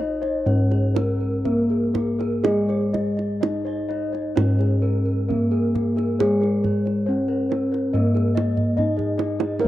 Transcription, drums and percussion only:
0.23 kendang slap
0.47 kendang slap
0.71 kendang slap
0.96 kendang high
1.45 kendang slap, kendang low
1.95 kendang slap, kendang high, kendang low
2.21 kendang slap
2.45 kendang high, kendang low
2.70 kendang slap
2.94 kendang slap, kendang high, kendang low
3.19 kendang slap
3.43 kendang high
3.91 kendang slap
4.15 kendang slap
4.37 kendang slap, kendang high
4.61 kendang slap
5.31 kendang slap, kendang low
5.75 kendang slap, kendang low
5.98 kendang slap
6.20 kendang high, kendang low
6.43 kendang slap
6.64 kendang slap, kendang low
6.87 kendang slap
7.52 kendang slap, kendang high
7.74 kendang slap
7.95 kendang slap
8.17 kendang slap
8.37 kendang high
8.57 kendang low
8.78 kendang low
8.99 kendang low
9.19 kendang high
9.40 kendang high
9.59 kendang high

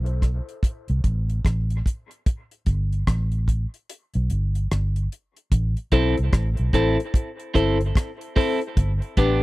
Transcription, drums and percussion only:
0.06 closed hi-hat
0.22 kick, cross-stick, closed hi-hat
0.49 closed hi-hat
0.63 kick, closed hi-hat
0.88 closed hi-hat
1.04 kick, closed hi-hat
1.30 closed hi-hat
1.45 kick, cross-stick, closed hi-hat
1.70 closed hi-hat
1.86 kick, closed hi-hat
2.11 closed hi-hat
2.26 kick, closed hi-hat
2.51 closed hi-hat
2.66 kick, closed hi-hat
2.93 closed hi-hat
3.07 kick, cross-stick, closed hi-hat
3.32 closed hi-hat
3.48 kick, closed hi-hat
3.74 closed hi-hat
3.90 closed hi-hat
4.14 closed hi-hat
4.30 closed hi-hat
4.55 closed hi-hat
4.71 cross-stick, closed hi-hat
4.96 closed hi-hat
5.12 closed hi-hat
5.36 closed hi-hat
5.52 kick, closed hi-hat
5.77 closed hi-hat
5.92 kick, closed hi-hat
6.17 closed hi-hat
6.33 kick, cross-stick, closed hi-hat
6.57 closed hi-hat
6.73 kick, closed hi-hat
7.00 closed hi-hat
7.14 kick, closed hi-hat
7.40 closed hi-hat
7.55 kick, closed hi-hat
7.81 closed hi-hat
7.95 kick, cross-stick, closed hi-hat
8.21 closed hi-hat
8.36 kick, open hi-hat
8.62 closed hi-hat
8.77 kick, closed hi-hat
9.02 closed hi-hat
9.17 kick, closed hi-hat

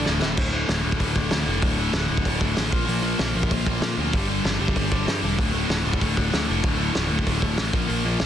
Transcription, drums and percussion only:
0.06 snare
0.22 snare
0.37 kick, crash
0.69 snare, open hi-hat
0.92 kick
1.00 kick, open hi-hat
1.16 kick
1.31 snare, open hi-hat
1.62 kick, open hi-hat
1.93 snare, open hi-hat
2.17 kick
2.25 kick, open hi-hat
2.41 kick
2.57 snare, open hi-hat
2.72 kick
2.88 open hi-hat
3.19 snare, open hi-hat
3.43 kick
3.51 kick, open hi-hat
3.66 kick
3.82 snare, open hi-hat
4.13 kick, open hi-hat
4.45 snare, open hi-hat
4.68 kick
4.76 kick, open hi-hat
4.92 kick
5.08 snare, open hi-hat
5.39 kick, open hi-hat
5.70 snare, open hi-hat
5.93 kick
6.01 kick, open hi-hat
6.17 kick
6.33 snare, open hi-hat
6.64 kick, open hi-hat
6.95 snare, open hi-hat
7.19 kick
7.27 kick, open hi-hat
7.42 kick
7.58 snare, open hi-hat
7.73 kick
7.89 open hi-hat
8.20 snare, open hi-hat

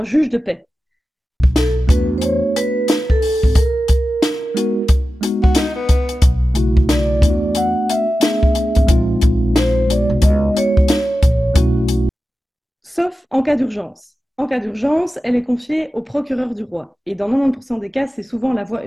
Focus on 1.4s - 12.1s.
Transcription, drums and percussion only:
1.43 kick
1.56 snare, closed hi-hat
1.89 kick, closed hi-hat
2.22 closed hi-hat
2.56 closed hi-hat
2.88 snare, closed hi-hat
3.10 kick
3.22 open hi-hat
3.43 kick
3.55 kick, closed hi-hat
3.88 kick, closed hi-hat
4.22 snare, closed hi-hat
4.57 closed hi-hat
4.88 kick, closed hi-hat
5.23 closed hi-hat
5.44 kick
5.55 snare, closed hi-hat
5.89 kick, closed hi-hat
6.09 closed hi-hat
6.22 kick, closed hi-hat
6.55 closed hi-hat
6.77 kick
6.89 snare, closed hi-hat
7.22 kick, closed hi-hat
7.55 closed hi-hat
7.90 closed hi-hat
8.21 snare, closed hi-hat
8.43 kick
8.55 closed hi-hat
8.75 kick, closed hi-hat
8.88 kick, closed hi-hat
9.21 kick, closed hi-hat
9.56 snare, closed hi-hat
9.90 closed hi-hat
10.22 kick, closed hi-hat
10.57 closed hi-hat
10.77 kick
10.88 snare, closed hi-hat
11.23 kick, closed hi-hat
11.56 kick, closed hi-hat
11.88 closed hi-hat

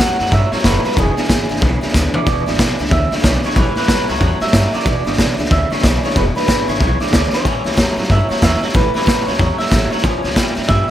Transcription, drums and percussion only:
0.19 snare
0.26 snare
0.32 kick, snare
0.52 snare
0.58 snare
0.64 kick, snare, hi-hat pedal
0.84 snare
0.91 snare
0.97 kick, snare
1.17 snare
1.23 snare
1.29 kick, snare, hi-hat pedal
1.49 snare
1.56 snare
1.62 kick, snare
1.82 snare
1.88 snare
1.94 kick, snare, hi-hat pedal
2.14 floor tom
2.26 kick, snare
2.47 snare
2.53 snare
2.59 kick, snare, hi-hat pedal
2.79 snare
2.85 snare
2.91 kick, snare
3.11 snare
3.18 snare
3.24 kick, snare, hi-hat pedal
3.43 snare
3.50 snare
3.56 kick, snare
3.76 snare
3.82 snare
3.88 kick, snare, hi-hat pedal
4.08 snare
4.14 snare
4.21 kick, snare
4.40 snare
4.47 snare
4.53 kick, snare, hi-hat pedal
4.73 snare
4.80 snare
4.86 kick, snare
5.06 snare
5.13 snare
5.18 kick, snare, hi-hat pedal
5.39 snare
5.45 snare
5.51 kick, snare
5.71 snare
5.78 snare
5.83 kick, snare, hi-hat pedal
6.04 snare
6.10 snare
6.16 kick, snare
6.36 snare
6.43 snare
6.48 kick, snare, hi-hat pedal
6.68 snare
6.75 snare
6.81 kick, snare
7.00 snare
7.07 snare
7.13 kick, snare, hi-hat pedal
7.33 snare
7.45 kick, snare
7.65 snare
7.72 snare
7.78 kick, snare, hi-hat pedal
7.98 snare
8.04 snare
8.10 kick, snare
8.30 snare
8.36 snare
8.42 kick, snare, hi-hat pedal
8.62 snare
8.69 snare
8.75 kick, snare
8.95 snare
9.01 snare
9.07 kick, snare, hi-hat pedal
9.28 snare
9.33 snare
9.39 kick, snare
9.59 snare
9.66 snare
9.71 kick, snare, hi-hat pedal
9.91 snare
9.98 snare
10.04 kick, snare
10.24 snare
10.30 snare
10.36 kick, snare, hi-hat pedal
10.56 snare
10.62 snare
10.69 kick, snare

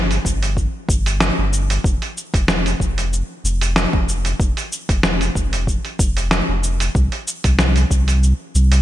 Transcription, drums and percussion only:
0.11 open hi-hat, cabasa
0.25 kick, cabasa
0.43 open hi-hat, cabasa
0.57 kick, cabasa
0.89 kick, cabasa
1.06 open hi-hat, cabasa
1.20 snare, cabasa
1.53 cabasa
1.70 open hi-hat, cabasa
1.84 kick, cabasa
2.02 open hi-hat
2.17 cabasa
2.34 kick, open hi-hat, cabasa
2.48 snare, cabasa
2.66 open hi-hat, cabasa
2.80 kick, cabasa
2.98 open hi-hat, cabasa
3.13 cabasa
3.45 cabasa
3.61 open hi-hat, cabasa
3.76 snare, cabasa
3.93 kick
4.09 cabasa
4.25 open hi-hat, cabasa
4.40 kick, cabasa
4.57 open hi-hat, cabasa
4.72 cabasa
4.89 kick, open hi-hat, cabasa
5.03 snare, cabasa
5.21 open hi-hat, cabasa
5.35 kick, cabasa
5.53 open hi-hat, cabasa
5.67 kick, cabasa
5.85 open hi-hat
5.99 kick, cabasa
6.17 open hi-hat, cabasa
6.31 snare, cabasa
6.64 cabasa
6.80 open hi-hat, cabasa
6.95 kick, cabasa
7.12 open hi-hat
7.28 cabasa
7.44 kick, open hi-hat, cabasa
7.59 snare, cabasa
7.76 open hi-hat, cabasa
7.91 kick, cabasa
8.08 open hi-hat, cabasa
8.23 cabasa
8.55 cabasa
8.72 open hi-hat, cabasa

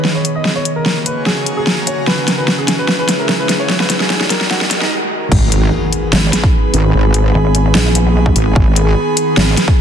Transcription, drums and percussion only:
0.05 snare
0.25 closed hi-hat
0.45 snare
0.65 closed hi-hat
0.86 snare
1.06 closed hi-hat
1.26 snare
1.46 closed hi-hat
1.67 snare
1.87 closed hi-hat
2.07 snare
2.28 snare, closed hi-hat
2.48 snare
2.68 snare, closed hi-hat
2.88 snare
3.09 snare, closed hi-hat
3.29 snare
3.49 snare, closed hi-hat
3.69 snare
3.80 snare
3.90 snare, closed hi-hat
4.00 snare
4.10 snare
4.21 snare
4.30 snare, closed hi-hat
4.41 snare
4.51 snare
4.61 snare
4.71 snare, closed hi-hat
4.81 snare
5.32 kick, crash
5.52 closed hi-hat
5.93 closed hi-hat
6.13 snare
6.33 snare, closed hi-hat
6.43 kick
6.74 closed hi-hat
7.14 closed hi-hat
7.55 closed hi-hat
7.75 snare
7.95 closed hi-hat
8.26 kick
8.36 closed hi-hat
8.56 kick
8.76 closed hi-hat
9.17 closed hi-hat
9.37 snare
9.57 snare, closed hi-hat
9.68 kick

